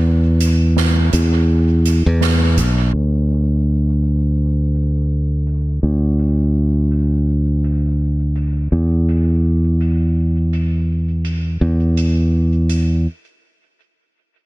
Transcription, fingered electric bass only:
X:1
M:4/4
L:1/16
Q:"Swing 16ths" 1/4=83
K:Ephr
V:1 name="Fingered electric bass" clef=bass
E,,6 E,,4- E,, E,,3 B,,,2 | D,,16 | D,,16 | E,,16 |
E,,8 z8 |]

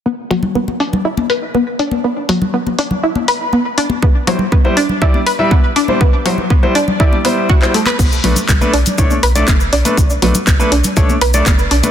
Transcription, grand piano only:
X:1
M:4/4
L:1/16
Q:1/4=121
K:Bm
V:1 name="Grand piano"
z16 | z16 | z2 [G,E=c] z2 [G,Ec] z2 [G,Ed] z2 [G,Ee] z3 [G,Ec] | z2 [G,E=c] z2 [G,Ec] z2 [G,Ed] z [G,Ec]3 [G,Ec] z2 |
z2 [A,DB] z2 [A,DB] z2 [A,Dc] z2 [A,Dd] z3 [A,DB] | z2 [A,DB] z2 [A,DB] z2 [A,Dc] z2 [A,Dd] z3 [A,DB] |]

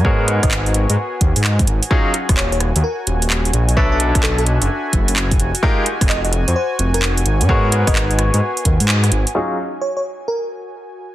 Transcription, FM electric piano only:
X:1
M:4/4
L:1/16
Q:"Swing 16ths" 1/4=129
K:Ebm
V:1 name="FM electric piano"
z3 e3 z8 z2 | z4 d d z2 B2 z6 | =B B z2 =A A z8 z2 | z4 e e z2 =c2 z B2 z3 |
z3 e3 z8 z2 | z4 d d z2 B2 z6 |]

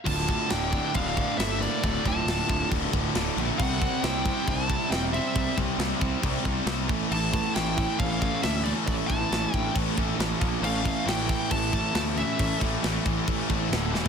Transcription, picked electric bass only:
X:1
M:4/4
L:1/8
Q:1/4=136
K:Dm
V:1 name="Picked electric bass" clef=bass
D,,,2 D,,,2 D,,,2 G,,,2 | D,,, D,,, D,,, D,,, D,,, D,,, D,,, B,,, | C,,2 C,,2 C,,2 E,,,2 | C,, C,, C,, C,, C,, C,, C,, A,,, |
A,,,2 A,,,2 A,,,2 D,,2 | A,,, A,,, A,,, A,,, A,,, A,,, A,,, B,,, | A,,,2 A,,,2 A,,,2 D,,2 | A,,, A,,, A,,, A,,, A,,, A,,, D,,, E,,, |]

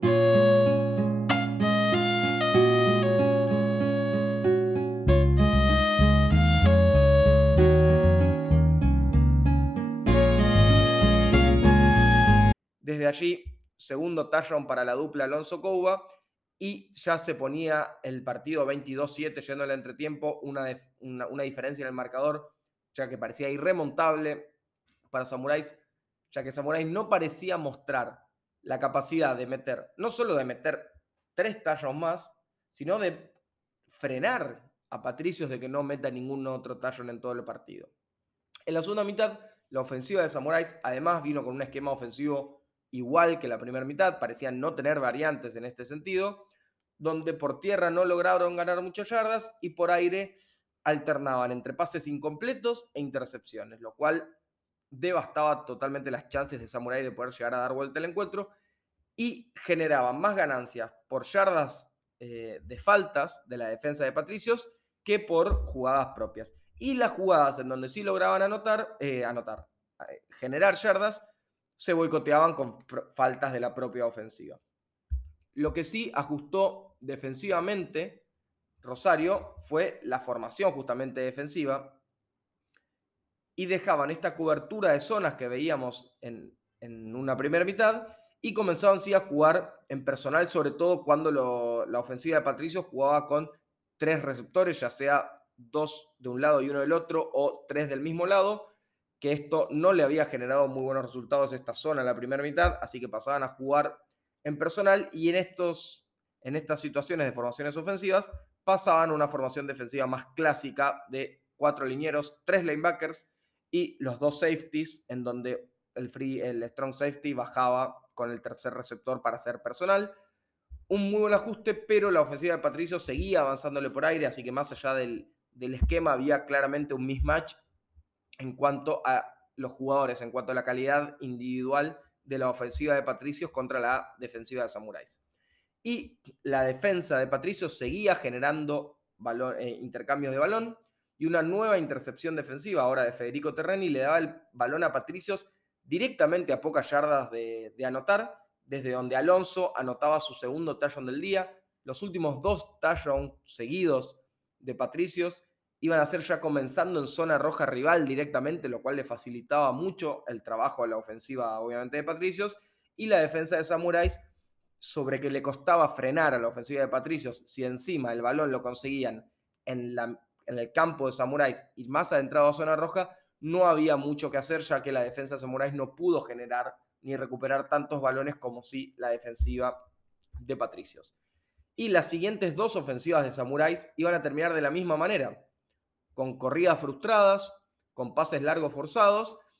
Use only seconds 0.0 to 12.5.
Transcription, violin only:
X:1
M:4/4
L:1/16
Q:1/4=96
K:Db
V:1 name="Violin"
d6 z2 f2 e2 f3 e- | e3 d3 d8 z2 | d2 e6 f2 d6 | d6 z8 z2 |
d2 e6 f2 a6 |]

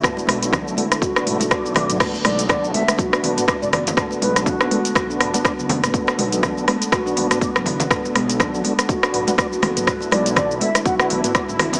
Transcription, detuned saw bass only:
X:1
M:4/4
L:1/16
Q:"Swing 16ths" 1/4=122
K:Bm
V:1 name="Detuned saw bass" clef=bass
z2 B,,,3 B,,, z2 F,,,2 B,,,3 B,,,3 | z2 B,,,3 B,,, z2 B,,,2 B,,, z2 F,,,3 | z2 B,,,3 B,,, z2 B,,,2 B,,, z2 F,,,3 | z2 B,,,3 B,,, z2 B,,,2 B,,, z2 F,,,3 |
z2 B,,,3 B,,, z2 B,,,2 B,,, z2 F,,,3 | z2 B,,,3 B,,, z2 B,,,2 B,,, z2 F,,,3 |]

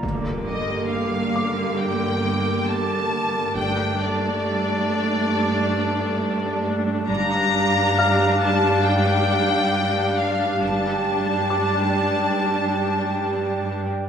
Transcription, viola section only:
X:1
M:4/4
L:1/8
Q:1/4=68
K:Gm
V:1 name="Viola section"
[D,B,]8 | [A,D]8 | [G,D]8 | [G,D]8 |]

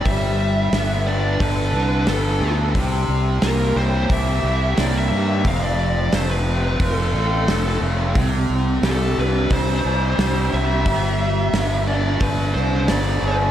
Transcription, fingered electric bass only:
X:1
M:4/4
L:1/8
Q:1/4=89
K:C
V:1 name="Fingered electric bass" clef=bass
G,,,2 G,,,2 G,,, C,, G,,, D,, | C,, C,, C,, C,, C,, C,, C,, G,, | F,,,2 F,,,2 F,,, A,,, F,,, F,,, | C,, C,, C,, C,, C,, C,, C,, C,, |
G,,,2 G,,,2 G,,, C,, G,,, G,,, |]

